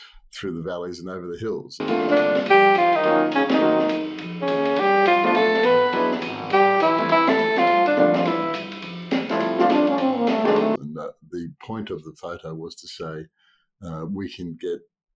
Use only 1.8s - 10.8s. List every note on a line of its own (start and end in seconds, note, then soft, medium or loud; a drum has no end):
1.88 2.16 A#1 medium
1.88 2.32 D3 medium
1.88 2.32 A3 medium
1.88 2.32 A#3 medium
1.88 2.32 C4 medium
1.88 2.32 F4 medium
1.88 kick soft
1.88 ride medium
1.98 snare soft
2.07 2.34 D3 medium
2.07 snare soft
2.11 2.36 D4 loud
2.17 2.45 C2 medium
2.17 kick soft
2.17 hi-hat pedal medium
2.17 ride medium
2.35 snare soft
2.35 ride medium
2.46 2.74 F2 medium
2.46 2.75 G3 medium
2.46 kick soft
2.46 ride medium
2.50 2.75 G4 loud
2.75 2.92 E2 medium
2.75 2.95 F3 medium
2.75 2.97 F4 loud
2.75 kick soft
2.75 hi-hat pedal medium
2.75 ride medium
2.93 3.22 D#3 medium
2.93 3.24 D#4 medium
2.93 muted upright bass stroke soft
2.93 ride soft
3.03 3.32 D#2 medium
3.03 3.21 D#3 medium
3.03 3.21 F#3 medium
3.03 3.21 A#3 medium
3.03 3.21 C#4 medium
3.03 3.21 F4 medium
3.03 kick soft
3.03 ride medium
3.32 3.61 A#2 medium
3.32 3.43 C#3 medium
3.32 3.43 C#4 medium
3.32 kick soft
3.32 hi-hat pedal medium
3.32 ride medium
3.49 4.05 D#3 medium
3.49 snare medium
3.49 ride medium
3.53 4.06 D#4 medium
3.61 3.90 G#2 medium
3.61 3.78 D#3 medium
3.61 3.78 F#3 medium
3.61 3.78 A#3 medium
3.61 3.78 C4 medium
3.61 3.78 F#4 medium
3.79 snare soft
3.89 4.18 F#2 medium
3.89 kick soft
3.89 hi-hat pedal medium
3.89 ride medium
4.18 4.47 F2 medium
4.18 kick soft
4.18 ride medium
4.40 4.80 C#3 medium
4.40 4.81 C#4 medium
4.48 4.76 D#2 loud
4.48 kick soft
4.48 hi-hat pedal medium
4.48 ride medium
4.65 ride soft
4.76 4.86 C#2 medium
4.76 5.06 G3 medium
4.76 5.07 G4 loud
4.76 kick soft
4.76 ride medium
4.86 4.95 C2 medium
4.95 5.05 G#1 medium
5.06 5.34 C2 medium
5.06 5.23 F3 medium
5.06 5.24 F4 loud
5.06 kick soft
5.06 hi-hat pedal medium
5.06 ride medium
5.24 5.34 F3 medium
5.24 5.33 F3 medium
5.24 5.34 A3 medium
5.24 5.34 B3 medium
5.24 5.35 D4 medium
5.24 5.34 F4 medium
5.24 5.36 F4 medium
5.24 ride soft
5.34 5.63 B1 medium
5.34 5.65 A3 medium
5.34 5.67 A4 loud
5.34 kick soft
5.34 ride medium
5.54 snare soft
5.63 5.75 A1 loud
5.63 6.11 B3 medium
5.63 6.12 B4 loud
5.63 kick soft
5.63 hi-hat pedal medium
5.63 ride medium
5.73 5.83 F1 medium
5.83 5.92 D1 medium
5.93 6.21 E1 medium
5.93 6.10 F#3 medium
5.93 6.10 G#3 medium
5.93 6.10 B3 medium
5.93 6.10 D4 medium
5.93 6.10 E4 medium
5.93 kick soft
5.93 ride medium
6.11 snare soft
6.22 6.50 G#1 medium
6.22 kick soft
6.22 hi-hat pedal medium
6.22 ride medium
6.40 kick soft
6.50 6.79 A1 medium
6.50 6.78 G3 medium
6.50 6.79 G4 loud
6.50 kick soft
6.50 ride medium
6.80 7.08 B1 medium
6.80 7.07 E3 medium
6.80 7.08 E4 medium
6.80 kick soft
6.80 hi-hat pedal medium
6.80 ride medium
6.98 7.08 E3 medium
6.98 7.08 G3 medium
6.98 7.08 A3 medium
6.98 7.08 C4 medium
6.98 7.08 E4 medium
6.98 kick medium
6.98 ride soft
7.09 7.19 C2 medium
7.09 7.32 E3 medium
7.09 7.31 E4 loud
7.09 kick soft
7.09 ride medium
7.19 7.29 A1 medium
7.27 7.37 G1 medium
7.27 7.60 A3 medium
7.27 7.60 A4 loud
7.27 snare medium
7.27 ride medium
7.38 7.66 E2 medium
7.38 hi-hat pedal medium
7.56 7.85 F3 medium
7.56 7.86 F4 loud
7.56 snare medium
7.56 ride soft
7.67 7.96 G2 medium
7.67 kick soft
7.67 ride medium
7.85 7.95 D3 medium
7.85 7.97 D4 medium
7.85 ride medium
7.96 8.25 F2 loud
7.96 8.16 D3 medium
7.96 8.25 D3 medium
7.96 8.26 G3 medium
7.96 8.26 A3 medium
7.96 8.26 A#3 medium
7.96 8.18 D4 medium
7.96 8.26 F4 medium
7.96 kick soft
7.96 hi-hat pedal soft
8.14 8.28 F3 medium
8.14 8.29 F4 medium
8.14 snare medium
8.14 ride soft
8.25 8.53 C2 medium
8.25 8.55 E3 medium
8.25 8.55 E4 medium
8.25 kick soft
8.25 snare soft
8.25 ride medium
8.43 kick medium
8.54 8.82 G2 medium
8.54 kick soft
8.54 hi-hat pedal medium
8.54 ride medium
8.72 ride medium
8.82 9.11 F2 medium
8.82 kick soft
8.82 ride medium
9.11 9.40 E2 medium
9.11 kick soft
9.11 snare medium
9.11 hi-hat pedal medium
9.11 ride medium
9.29 9.57 F3 medium
9.29 9.57 G3 medium
9.29 9.58 A3 medium
9.29 9.57 C4 medium
9.29 9.58 E4 medium
9.29 snare soft
9.29 ride soft
9.40 9.69 C2 medium
9.40 kick soft
9.40 ride medium
9.58 9.97 F3 medium
9.58 9.97 G3 medium
9.58 9.97 A3 medium
9.58 9.97 C4 medium
9.58 9.98 D4 medium
9.58 9.73 F4 medium
9.58 snare medium
9.70 9.97 F1 medium
9.70 9.88 D4 medium
9.70 kick soft
9.70 snare medium
9.70 hi-hat pedal medium
9.70 ride medium
9.87 10.01 C#4 medium
9.87 ride soft
9.98 10.26 A1 medium
9.98 10.17 C4 medium
9.98 kick soft
9.98 ride medium
10.16 10.30 A#3 medium
10.27 10.55 C2 loud
10.27 10.47 A3 medium
10.27 kick soft
10.27 snare medium
10.27 hi-hat pedal medium
10.27 ride medium
10.37 snare soft
10.44 10.72 D#3 medium
10.44 10.72 F#3 medium
10.44 10.60 G#3 medium
10.44 10.72 A3 medium
10.44 10.72 C4 medium
10.44 10.73 D4 medium
10.44 snare soft
10.44 ride soft
10.56 10.76 D2 medium
10.56 10.76 A3 medium
10.56 kick soft
10.56 ride medium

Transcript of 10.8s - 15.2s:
And uh, the point of the photo was to say uh, we can get